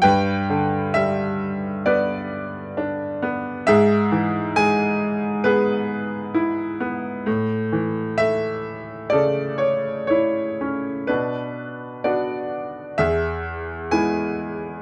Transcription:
<<
  \new Staff \with { instrumentName = "Grand piano" } { \time 4/4 \key a \mixolydian \tempo 4 = 65 << { g''4 e''4 d''4. r8 | e''4 gis''4 b'4. r8 | r4 e''4 d''8 cis''8 cis''8. r16 | \key e \dorian b'4 d''4 e''4 gis''4 | } \\ { b'2 b'2 | gis'2 gis'2 | r2 a'2 | d'2 gis'2 | } >> }
  \new Staff \with { instrumentName = "Grand piano" } { \time 4/4 \key a \mixolydian g,8 d8 g4 b4 d'8 b8 | gis,8 e8 gis4 b4 e'8 b8 | a,8 e8 a4 cis4 e'8 cis'8 | \key e \dorian b,4 <b d' fis'>4 e,4 <gis b e'>4 | }
>>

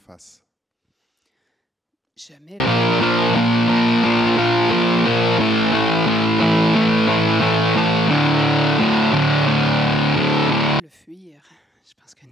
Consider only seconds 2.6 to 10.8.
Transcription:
\new Staff \with { instrumentName = "Distorted electric guitar" } { \clef bass \time 4/4 \key a \mixolydian \tempo 4 = 88 <bes, f bes>8 <bes, f bes>8 <bes, f bes>8 <bes, f bes>8 <bes, f bes>8 <bes, f bes>8 <bes, f bes>8 <bes, f bes>8 | <a, e a>8 <a, e a>8 <a, e a>8 <a, e a>8 <a, e a>8 <a, e a>8 <a, e a>8 <a, e a>8 | <d, a, d>4 <d, a, d>8 <d, a, d>8 <d, a, d>4 <d, a, d>8 <d, a, d>8 | }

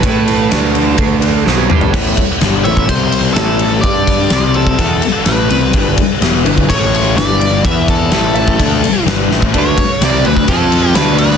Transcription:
<<
  \new Staff \with { instrumentName = "Lead electric guitar" } { \time 4/4 \key g \lydian \tempo 4 = 126 b'2. r4 | r4. e''8 c''4 a'4 | d''4. a'4. b'4~ | b'8 r4. cis''4 d''4 |
e''8 a'2~ a'8 r4 | cis''4 d''8 b'8 a'4 b'8 b'8 | }
  \new Staff \with { instrumentName = "Clean electric guitar" } { \time 4/4 \key g \lydian <a, e a>8 <a, e>8 <d a d'>8 <d a d'>8 <d a>8 <d a d'>8 <c g c'>8 <c g>8 | <b e' a' cis''>8 r4 <b e' a' cis''>8 r4 <b e' a' cis''>8 r8 | <g d' g' d''>8 r4 <c g c' g'>8 r4 <a cis' e' b'>8 r8 | <g d' e' b'>8 r4 <g d' e' b'>8 r4 <g d' e' b'>8 r8 |
<e b e' b'>8 r4 <a e' a' e''>8 r4 <g d' e' b'>8 r8 | <a d' fis' b'>8 r4 <a d' fis' b'>8 r4 <d a b fis'>8 r8 | }
  \new Staff \with { instrumentName = "Distorted electric guitar" } { \time 4/4 \key g \lydian <a e' a'>4 <d a d'>4 <d a d'>4 <b, fis b>8 <g d' g'>8 | r1 | r1 | r1 |
r1 | <d a d'>8 r8 <c g c'>8 <d a>8 <f c' f'>4 <d a d'>4 | }
  \new Staff \with { instrumentName = "Distorted electric guitar" } { \clef bass \time 4/4 \key g \lydian r1 | <a, e a>8 r8 <g, d g>8 <a, e>8 <c g c'>4 <a, e a>4 | <g d' g'>4 <c g c'>4 <e b e'>8 r8 <a, e a>8 <c g c'>8 | <g, d g>8 r8 <e, b, e>8 <g, d>8 <a, e a>4 <g, d g>4 |
<e b e'>4 <a, e a>4 <d a d'>8 r8 <g, d g>8 <a, e a>8 | <d a d'>8 r8 <c g c'>8 <d a>8 <f c' f'>4 <d a d'>4 | }
  \new Staff \with { instrumentName = "Picked electric bass" } { \clef bass \time 4/4 \key g \lydian a,4 d,4 d,4 b,,8 g,8 | a,,8 r8 g,,8 a,,8 c,4 a,,4 | g,4 c,4 e,8 r8 a,,8 c,8 | g,,8 r8 e,,8 g,,8 a,,4 g,,4 |
e,4 a,,4 d,8 r8 g,,8 a,,8 | d,8 r8 c,8 d,8 f,4 d,4 | }
  \new DrumStaff \with { instrumentName = "Drums" } \drummode { \time 4/4 <bd cymr>8 cymr8 <cymr sn>8 cymr8 <bd cymr>8 cymr8 sn8 toml16 tomfh16 | <cymc bd>8 <bd cymr>8 <cymr sn>8 cymr16 bd16 <bd cymr>8 cymr8 <cymr sn>8 cymr8 | <bd cymr>8 <bd cymr>8 <cymr sn>8 cymr16 bd16 <bd cymr>8 cymr8 <cymr sn>8 cymr8 | <bd cymr>8 <bd cymr>8 <cymr sn>8 cymr16 bd16 <bd cymr>8 cymr8 <cymr sn>8 cymr8 |
<bd cymr>8 <bd cymr>8 <cymr sn>8 cymr16 bd16 <bd cymr>8 cymr8 <cymr sn>8 sn16 bd16 | <bd cymr>8 <bd cymr>8 <cymr sn>8 cymr16 bd16 <bd cymr>8 cymr8 <cymr sn>8 cymr16 sn16 | }
>>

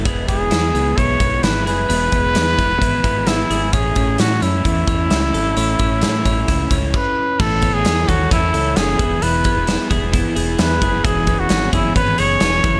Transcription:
<<
  \new Staff \with { instrumentName = "Trumpet" } { \time 4/4 \key a \lydian \tempo 4 = 131 r8 gis'4. cis''4 b'8 b'8~ | b'2. e'4 | gis'4 fis'8 e'2~ e'8~ | e'2. b'4 |
a'8. gis'8. fis'8 e'4 gis'4 | b'4. r4. b'4 | gis'8. fis'8. e'8 b'8 cis''4. | }
  \new Staff \with { instrumentName = "Clean electric guitar" } { \time 4/4 \key a \lydian <b gis'>8 b8 e'8 b8 e'8 b8 e'8 gis'8 | <b gis'>8 b8 e'8 b8 e'8 b8 e'8 gis'8 | cis'8 cis'8 e'8 cis'8 e'8 cis'8 e'8 a'8 | <cis' a'>8 cis'8 e'8 cis'8 e'8 cis'8 r4 |
e8 b8 b16 cis'16 a'8 cis'8 a'8 cis'8 e8 | e8 b8 e'8 gis'8 e'8 gis'8 e'8 gis'8 | e8 b8 cis'8 gis'8 cis'8 gis'8 b16 cis'16 e8 | }
  \new Staff \with { instrumentName = "Overdriven electric guitar" } { \time 4/4 \key a \lydian <e gis b e'>8 <gis b e'>8 <e gis b e'>8 <gis b e'>8 <e gis b e'>8 <gis b e'>8 <e gis b e'>8 <gis b e'>8 | <e gis b e'>8 <gis b e'>8 <e gis b e'>8 <gis b e'>8 <e gis b e'>8 <gis b e'>8 <e gis b e'>8 <gis b e'>8 | <a, e a cis' e'>8 <a cis' e'>8 <a, e a cis' e'>8 <a cis' e'>8 <e a cis' e'>8 <a cis' e'>8 <a, e a cis' e'>8 <a cis' e'>8 | <a, e a cis' e'>8 <a cis' e'>8 <a, e a cis' e'>8 <a cis' e'>8 <e a cis' e'>8 <a cis' e'>8 r4 |
<a b e' a' cis''>8 <e' a' cis''>8 <b e' a' cis''>8 <e' a' cis''>8 <a b e' a' cis''>8 <e' a' cis''>8 <b e' a' cis''>8 <b e' gis'>8 | <e b e' gis'>8 <b e' gis'>8 <e b e' gis'>8 <b e' gis'>8 <e b e' gis'>8 <b e' gis'>8 <e b e' gis'>8 <b e' gis'>8 | <e b cis' gis'>8 <b cis' gis'>8 <e b cis' gis'>8 <b cis' gis'>8 <e b cis' gis'>8 <b cis' gis'>8 <e b cis' gis'>8 <cis' e' a'>8 | }
  \new Staff \with { instrumentName = "Fingered electric bass" } { \clef bass \time 4/4 \key a \lydian e,,8 e,,8 e,8 cis,8 b,,8 b,,8 gis,,8 fis,,8 | e,,8 e,,8 e,8 e,,8 gis,,8 gis,,4 gis,,8 | a,,8 a,,8 a,8 fis,8 e,8 e,8 cis,8 gis,,8 | a,,8 a,,8 a,8 a,,8 cis,8 cis,8 r4 |
a,,8. a,,16 e,8 dis,8 e,8 cis,8 fis,,8 e,,8 | e,,8 r16 e,,8 r16 e,,8. r16 e,,8 e,8 fis,,8 | e,,8. e,,16 gis,,8 fis,,8 gis,,8 fis,,8 e,,8 fis,,8 | }
  \new DrumStaff \with { instrumentName = "Drums" } \drummode { \time 4/4 <hh bd>8 <hh bd>8 <hh sn>8 hh8 <hh bd>8 <hh bd>8 <hh sn>8 hh8 | hh8 <hh bd>8 <hh sn>8 <hh bd>8 <hh bd>8 <hh bd>8 <hh sn>8 hh8 | <hh bd>8 <hh bd>8 <hh sn>8 hh8 <hh bd>8 <hh bd>8 <hh sn>8 hh8 | hh8 <hh bd>8 <hh sn>8 <hh bd>8 <hh bd sn>8 <hh bd>8 <cymc bd>4 |
<cymc bd>8 <hh bd>8 <hh sn>8 <hh bd>8 <hh bd sn>8 hh8 <hh sn>8 <hh bd>8 | hh8 <hh bd>8 <hh sn>8 <hh bd>8 <hh bd>8 hh8 <hh sn>8 <hh bd>8 | <hh bd>8 <hh bd>8 <hh sn>8 <hh bd>8 <hh bd>8 hh8 <hh sn>8 <hh bd>8 | }
>>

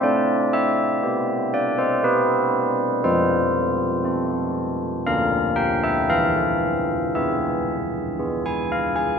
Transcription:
<<
  \new Staff \with { instrumentName = "Church bells" } { \time 3/4 \key e \phrygian \tempo 4 = 59 d''8 e''4 d''16 c''16 b'4 | c''2 f''8 g''16 e''16 | f''4 e''4 r16 gis''16 f''16 gis''16 | }
  \new Staff \with { instrumentName = "Church bells" } { \time 3/4 \key e \phrygian a4 <b g'>4 <b g'>4 | f4 <c' a'>4 <d bes bes'>4 | e4 <b gis'>4 <b gis'>4 | }
>>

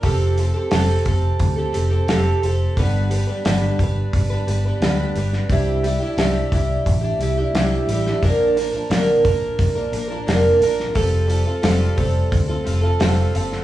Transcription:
<<
  \new Staff \with { instrumentName = "Twelve-string acoustic guitar" } { \time 4/4 \key f \lydian \tempo 4 = 88 <f c' g' a'>8 <f c' g' a'>16 <c' g' a'>16 <f c' g' a'>8 <f c' g' a'>8. <c' g' a'>16 <f c' g' a'>16 <c' g' a'>16 <f c' g' a'>8 <f c' g' a'>8 | <g, d g b d' b'>8 <g b d' b'>16 <g b d' b'>16 <g, d g b d' b'>8 <g b d' b'>8. <g b d' b'>16 <g b d' b'>16 <g b d' b'>16 <g, d g b d' b'>8 <g b d' b'>8 | <c g d' e' g'>8 <g d' e' g'>16 <d' e' g'>16 <c g d' e' g'>8 <g d' e' g'>8. <d' e' g'>16 <g d' e' g'>16 <d' e' g'>16 <c g d' e' g'>8 <g d' e' g'>16 <d' e' g'>16 | <bes, d f bes d' bes'>8 <f bes d' bes'>16 <f bes d' bes'>16 <bes, d f bes d' bes'>8 <f bes d' bes'>8. <f bes d' bes'>16 <f bes d' bes'>16 <f bes d' bes'>16 <bes, d f bes d' bes'>8 <f bes d' bes'>8 |
<f g c' f' a'>8 <g c' f' a'>16 <c' f' a'>16 <f g c' f' a'>8 <g c' f' a'>8. <c' f' a'>16 <g c' f' a'>16 <c' f' a'>16 <f g c' f' a'>8 <g c' f' a'>8 | }
  \new Staff \with { instrumentName = "Fingered electric bass" } { \clef bass \time 4/4 \key f \lydian f,,4 f,,8 f,,8 d,8 f,,8 f,,8 f,,8 | g,,4 g,,8 g,,8 g,,8 g,,8 d,8 g,,8 | c,4 c,8 c,8 a,,8 c,8 c,8 a,,8 | bes,,4 bes,,8 bes,,8 bes,,8 bes,,8 f,,8 bes,,8 |
f,,4 f,,8 f,,8 d,8 f,,8 f,,8 fis,,8 | }
  \new DrumStaff \with { instrumentName = "Drums" } \drummode { \time 4/4 <hho bd>8 hho8 <hho sn>8 <hho bd>8 <hho bd>8 hho8 <hho sn>8 hho8 | <hho bd>8 hho8 <hho sn>8 <hho bd>8 <hho bd>8 hho8 <hho sn>8 hho16 sn16 | <hho bd>8 hho8 <hho sn>8 <hho bd>8 <hho bd>8 hho8 <hho sn>8 hho16 sn16 | <hho bd>8 hho8 <hho sn>8 <hho bd>8 <hho bd>8 hho8 <hho sn>8 hho16 sn16 |
<hho bd>8 hho8 <hho sn>8 <hho bd>8 <hho bd>8 hho8 <hho sn>8 hho16 sn16 | }
>>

